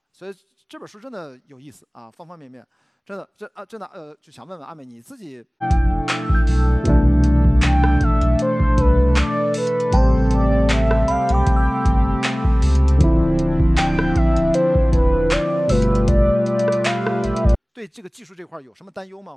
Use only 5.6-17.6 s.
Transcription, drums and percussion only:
5.70 kick medium
5.70 closed hi-hat medium
6.09 clap loud
6.09 closed hi-hat medium
6.29 kick loud
6.47 open hi-hat medium
6.85 kick loud
6.85 closed hi-hat medium
7.24 closed hi-hat medium
7.45 kick medium
7.62 clap loud
7.62 closed hi-hat medium
7.84 cross-stick loud
8.01 kick medium
8.01 closed hi-hat soft
8.21 closed hi-hat soft
8.39 closed hi-hat medium
8.60 kick loud
8.78 kick medium
8.78 closed hi-hat medium
9.16 clap loud
9.16 closed hi-hat medium
9.54 closed hi-hat medium
9.54 open hi-hat medium
9.67 closed hi-hat medium
9.80 closed hi-hat soft
9.92 kick loud
9.92 closed hi-hat medium
10.31 closed hi-hat medium
10.69 clap loud
10.69 closed hi-hat medium
10.91 cross-stick loud
11.08 closed hi-hat soft
11.29 closed hi-hat soft
11.47 kick loud
11.47 closed hi-hat medium
11.85 kick medium
11.85 closed hi-hat medium
12.24 clap loud
12.24 closed hi-hat medium
12.44 kick loud
12.62 closed hi-hat medium
12.62 open hi-hat medium
12.75 closed hi-hat medium
12.88 closed hi-hat soft
13.01 kick loud
13.01 closed hi-hat medium
13.39 closed hi-hat medium
13.60 kick medium
13.77 clap loud
13.77 closed hi-hat medium
13.99 cross-stick loud
14.16 kick medium
14.16 closed hi-hat soft
14.37 closed hi-hat soft
14.54 closed hi-hat medium
14.75 kick medium
14.93 kick medium
14.93 closed hi-hat medium
15.31 clap loud
15.31 closed hi-hat medium
15.69 closed hi-hat medium
15.69 open hi-hat medium
15.82 closed hi-hat medium
15.95 closed hi-hat soft
16.08 kick loud
16.08 closed hi-hat medium
16.46 closed hi-hat soft
16.59 closed hi-hat soft
16.68 cross-stick medium
16.72 closed hi-hat medium
16.85 clap loud
16.85 closed hi-hat medium
17.07 cross-stick loud
17.24 closed hi-hat soft
17.36 closed hi-hat soft
17.44 kick medium
17.49 closed hi-hat soft

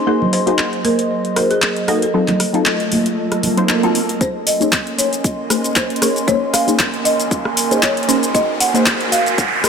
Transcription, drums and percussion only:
0.22 low conga medium
0.33 open hi-hat medium
0.47 closed hi-hat medium
0.58 clap loud
0.73 closed hi-hat soft
0.84 open hi-hat medium
0.84 high conga medium
0.99 closed hi-hat medium
1.25 closed hi-hat soft
1.36 cross-stick medium
1.36 open hi-hat medium
1.36 high conga medium
1.51 closed hi-hat medium
1.62 clap loud
1.76 closed hi-hat medium
1.88 cross-stick medium
1.88 open hi-hat medium
2.02 closed hi-hat medium
2.28 clap soft
2.28 closed hi-hat soft
2.28 high conga medium
2.28 low conga medium
2.40 cross-stick medium
2.40 open hi-hat medium
2.54 closed hi-hat medium
2.66 clap loud
2.80 closed hi-hat soft
2.92 open hi-hat medium
2.92 high conga medium
3.06 closed hi-hat medium
3.32 cross-stick medium
3.32 closed hi-hat soft
3.43 open hi-hat medium
3.43 high conga medium
3.43 low conga medium
3.57 closed hi-hat medium
3.69 clap loud
3.83 closed hi-hat soft
3.95 open hi-hat medium
4.09 closed hi-hat medium
4.21 kick loud
4.21 closed hi-hat medium
4.21 shaker soft
4.47 open hi-hat loud
4.47 shaker medium
4.61 closed hi-hat medium
4.61 shaker soft
4.72 kick loud
4.72 clap loud
4.72 closed hi-hat medium
4.72 shaker soft
4.87 closed hi-hat soft
4.99 open hi-hat medium
4.99 shaker medium
5.13 closed hi-hat medium
5.13 shaker soft
5.24 kick loud
5.24 closed hi-hat medium
5.24 shaker soft
5.50 cross-stick medium
5.50 open hi-hat loud
5.50 shaker medium
5.64 closed hi-hat medium
5.64 shaker soft
5.76 kick loud
5.76 clap loud
5.76 closed hi-hat medium
5.76 shaker soft
5.90 closed hi-hat soft
5.96 closed hi-hat medium
6.02 cross-stick medium
6.02 open hi-hat medium
6.02 shaker medium
6.16 closed hi-hat medium
6.16 shaker soft
6.28 kick loud
6.28 closed hi-hat medium
6.28 shaker soft
6.54 cross-stick medium
6.54 open hi-hat loud
6.54 shaker medium
6.68 closed hi-hat medium
6.68 shaker soft
6.79 kick loud
6.79 clap loud
6.79 closed hi-hat medium
6.79 shaker soft
6.94 closed hi-hat soft
7.05 open hi-hat medium
7.05 shaker medium
7.20 closed hi-hat medium
7.20 shaker soft
7.31 kick loud
7.31 closed hi-hat medium
7.31 shaker soft
7.45 cross-stick medium
7.57 open hi-hat loud
7.57 shaker medium
7.71 closed hi-hat medium
7.71 shaker soft
7.83 kick loud
7.83 clap loud
7.83 closed hi-hat medium
7.83 shaker soft
7.97 closed hi-hat soft
8.03 closed hi-hat medium
8.09 open hi-hat medium
8.09 shaker medium
8.23 closed hi-hat soft
8.23 shaker soft
8.35 kick loud
8.35 closed hi-hat medium
8.35 shaker soft
8.60 open hi-hat loud
8.60 shaker medium
8.75 closed hi-hat soft
8.75 shaker soft
8.86 kick loud
8.86 clap loud
8.86 closed hi-hat medium
8.86 shaker soft
9.01 closed hi-hat soft
9.12 open hi-hat medium
9.12 shaker medium
9.26 closed hi-hat medium
9.26 shaker soft
9.38 kick loud
9.38 closed hi-hat medium
9.38 shaker soft
9.64 cross-stick medium
9.64 open hi-hat loud
9.64 shaker medium

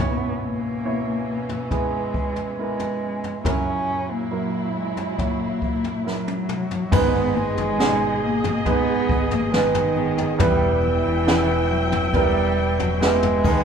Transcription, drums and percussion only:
1.49 floor tom soft
1.71 kick medium
1.71 floor tom medium
2.14 kick medium
2.36 floor tom soft
2.79 floor tom medium
3.24 floor tom soft
3.45 kick loud
3.45 floor tom medium
4.97 floor tom medium
5.19 kick medium
5.19 floor tom medium
5.62 kick medium
5.84 floor tom soft
6.07 snare soft
6.28 high tom soft
6.49 mid tom medium
6.71 floor tom medium
6.92 kick loud
6.92 floor tom loud
6.92 crash loud
7.57 floor tom medium
7.80 snare medium
8.44 floor tom medium
8.66 kick medium
8.66 floor tom medium
9.09 kick medium
9.31 floor tom medium
9.54 snare loud
9.75 floor tom medium
10.18 floor tom medium
10.40 kick loud
10.40 floor tom loud
11.28 snare loud
11.92 floor tom medium
12.14 kick medium
12.14 floor tom medium
12.79 floor tom medium
13.02 snare loud
13.23 floor tom medium
13.44 kick medium
13.44 crash medium

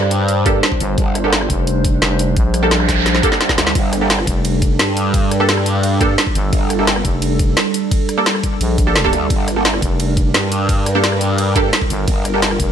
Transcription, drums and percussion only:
0.02 cross-stick soft
0.11 closed hi-hat loud
0.28 closed hi-hat medium
0.46 kick loud
0.46 closed hi-hat loud
0.63 snare loud
0.63 closed hi-hat medium
0.72 kick medium
0.80 closed hi-hat medium
0.98 kick loud
0.98 closed hi-hat medium
1.15 cross-stick soft
1.15 closed hi-hat medium
1.33 snare loud
1.33 closed hi-hat medium
1.41 cross-stick soft
1.50 kick medium
1.50 closed hi-hat loud
1.67 closed hi-hat medium
1.84 kick loud
1.84 closed hi-hat loud
2.02 snare loud
2.02 closed hi-hat medium
2.19 closed hi-hat medium
2.37 kick loud
2.37 closed hi-hat medium
2.54 cross-stick soft
2.54 closed hi-hat loud
2.71 snare loud
2.71 closed hi-hat medium
2.80 cross-stick soft
2.89 kick medium
2.89 snare soft
2.89 closed hi-hat loud
3.06 snare medium
3.06 closed hi-hat medium
3.15 snare medium
3.23 kick loud
3.23 closed hi-hat loud
3.32 snare medium
3.41 snare medium
3.41 closed hi-hat medium
3.49 kick medium
3.49 snare medium
3.58 snare loud
3.58 closed hi-hat medium
3.67 snare medium
3.75 kick loud
3.75 closed hi-hat medium
3.75 ride medium
3.93 cross-stick soft
3.93 closed hi-hat medium
4.10 snare loud
4.10 closed hi-hat medium
4.10 ride medium
4.19 cross-stick soft
4.27 kick medium
4.27 closed hi-hat loud
4.45 closed hi-hat medium
4.45 ride medium
4.62 kick loud
4.62 closed hi-hat loud
4.79 snare loud
4.79 closed hi-hat medium
4.79 ride medium
4.97 closed hi-hat medium
5.14 kick loud
5.14 closed hi-hat medium
5.14 ride medium
5.31 cross-stick soft
5.31 closed hi-hat medium
5.49 snare loud
5.49 closed hi-hat medium
5.49 ride medium
5.57 cross-stick soft
5.66 closed hi-hat loud
5.83 closed hi-hat medium
5.83 ride medium
6.01 kick loud
6.01 closed hi-hat loud
6.18 snare loud
6.18 closed hi-hat medium
6.18 ride medium
6.27 kick medium
6.35 closed hi-hat medium
6.53 kick loud
6.53 closed hi-hat medium
6.53 ride medium
6.70 cross-stick soft
6.70 closed hi-hat medium
6.87 snare loud
6.87 closed hi-hat medium
6.87 ride medium
6.96 cross-stick soft
7.05 kick medium
7.05 closed hi-hat loud
7.22 closed hi-hat medium
7.22 ride medium
7.39 kick loud
7.39 closed hi-hat medium
7.57 snare loud
7.57 closed hi-hat medium
7.57 ride medium
7.74 closed hi-hat medium
7.91 kick loud
7.91 closed hi-hat medium
7.91 ride medium
8.09 cross-stick soft
8.09 closed hi-hat medium
8.26 snare loud
8.26 closed hi-hat medium
8.26 ride medium
8.35 cross-stick soft
8.43 kick medium
8.43 closed hi-hat medium
8.61 closed hi-hat medium
8.61 ride medium
8.78 kick loud
8.78 closed hi-hat loud
8.96 snare loud
8.96 closed hi-hat medium
8.96 ride medium
9.04 kick medium
9.13 closed hi-hat medium
9.30 kick loud
9.30 closed hi-hat medium
9.30 ride medium
9.48 cross-stick soft
9.48 closed hi-hat medium
9.65 snare loud
9.65 closed hi-hat medium
9.65 ride medium
9.74 cross-stick soft
9.82 kick medium
9.82 closed hi-hat medium
10.00 closed hi-hat medium
10.00 ride medium
10.17 kick loud
10.17 closed hi-hat medium
10.34 snare loud
10.34 closed hi-hat medium
10.34 ride medium
10.52 closed hi-hat medium
10.69 kick loud
10.69 closed hi-hat medium
10.69 ride medium
10.86 cross-stick soft
10.86 closed hi-hat medium
11.04 snare loud
11.04 closed hi-hat medium
11.04 ride medium
11.12 cross-stick soft
11.21 closed hi-hat loud
11.38 closed hi-hat medium
11.38 ride medium
11.56 kick loud
11.56 closed hi-hat medium
11.73 snare loud
11.73 closed hi-hat medium
11.73 ride medium
11.82 kick medium
11.90 closed hi-hat medium
12.08 kick loud
12.08 closed hi-hat medium
12.08 ride medium
12.25 cross-stick soft
12.25 closed hi-hat medium
12.42 snare loud
12.42 closed hi-hat medium
12.42 ride medium
12.51 cross-stick soft
12.60 kick medium
12.60 closed hi-hat loud

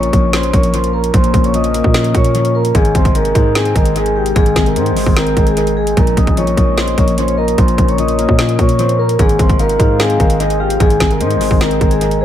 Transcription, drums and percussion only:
0.03 closed hi-hat medium
0.13 kick medium
0.13 closed hi-hat medium
0.33 snare loud
0.33 closed hi-hat medium
0.43 closed hi-hat medium
0.53 kick loud
0.53 closed hi-hat medium
0.63 closed hi-hat medium
0.74 closed hi-hat medium
0.84 closed hi-hat medium
1.04 closed hi-hat medium
1.14 kick loud
1.14 closed hi-hat medium
1.24 closed hi-hat medium
1.34 kick loud
1.34 closed hi-hat medium
1.44 closed hi-hat medium
1.54 closed hi-hat medium
1.64 closed hi-hat medium
1.74 closed hi-hat medium
1.84 kick medium
1.94 snare loud
1.94 closed hi-hat medium
2.04 closed hi-hat medium
2.14 kick loud
2.14 closed hi-hat medium
2.24 closed hi-hat medium
2.35 closed hi-hat medium
2.45 closed hi-hat medium
2.65 closed hi-hat medium
2.75 kick loud
2.75 closed hi-hat medium
2.85 closed hi-hat medium
2.95 kick medium
2.95 closed hi-hat medium
3.05 kick loud
3.05 closed hi-hat medium
3.15 closed hi-hat medium
3.25 closed hi-hat medium
3.35 kick medium
3.35 closed hi-hat medium
3.55 snare loud
3.55 closed hi-hat medium
3.65 closed hi-hat medium
3.76 kick loud
3.76 closed hi-hat medium
3.85 closed hi-hat medium
3.96 closed hi-hat medium
4.06 closed hi-hat medium
4.26 closed hi-hat medium
4.36 kick loud
4.36 closed hi-hat medium
4.46 closed hi-hat medium
4.56 kick loud
4.56 snare loud
4.56 closed hi-hat medium
4.66 closed hi-hat soft
4.76 closed hi-hat medium
4.86 closed hi-hat medium
4.97 open hi-hat medium
5.06 kick medium
5.17 snare loud
5.17 closed hi-hat medium
5.27 closed hi-hat medium
5.37 kick loud
5.37 closed hi-hat medium
5.47 closed hi-hat medium
5.57 closed hi-hat medium
5.67 closed hi-hat medium
5.87 closed hi-hat medium
5.97 kick loud
5.97 closed hi-hat medium
6.07 closed hi-hat medium
6.17 kick medium
6.17 closed hi-hat medium
6.27 kick loud
6.27 closed hi-hat soft
6.37 closed hi-hat medium
6.47 closed hi-hat medium
6.57 kick medium
6.57 closed hi-hat medium
6.78 snare loud
6.78 closed hi-hat medium
6.88 closed hi-hat medium
6.98 kick loud
6.98 closed hi-hat medium
7.08 closed hi-hat medium
7.18 closed hi-hat medium
7.28 closed hi-hat medium
7.48 closed hi-hat medium
7.58 kick loud
7.58 closed hi-hat medium
7.68 closed hi-hat medium
7.78 kick loud
7.78 closed hi-hat medium
7.88 closed hi-hat soft
7.98 closed hi-hat medium
8.08 closed hi-hat medium
8.19 closed hi-hat medium
8.29 kick medium
8.39 snare loud
8.39 closed hi-hat medium
8.49 closed hi-hat medium
8.59 kick loud
8.59 closed hi-hat medium
8.69 closed hi-hat medium
8.79 closed hi-hat medium
8.89 closed hi-hat medium
9.09 closed hi-hat medium
9.19 kick loud
9.19 closed hi-hat medium
9.29 closed hi-hat medium
9.39 kick loud
9.39 closed hi-hat medium
9.49 kick loud
9.49 closed hi-hat medium
9.59 closed hi-hat medium
9.69 closed hi-hat medium
9.80 kick medium
9.80 closed hi-hat medium
10.00 snare loud
10.00 closed hi-hat medium
10.10 closed hi-hat medium
10.20 kick loud
10.20 closed hi-hat medium
10.30 closed hi-hat medium
10.40 closed hi-hat medium
10.50 closed hi-hat medium
10.70 closed hi-hat medium
10.80 kick loud
10.80 closed hi-hat medium
10.90 closed hi-hat medium
11.00 kick loud
11.00 snare loud
11.00 closed hi-hat medium
11.11 closed hi-hat soft
11.21 closed hi-hat medium
11.31 closed hi-hat medium
11.41 open hi-hat medium
11.51 kick medium
11.61 snare loud
11.61 closed hi-hat medium
11.71 closed hi-hat medium
11.81 kick loud
11.81 closed hi-hat medium
11.91 closed hi-hat medium
12.01 closed hi-hat medium
12.11 closed hi-hat medium

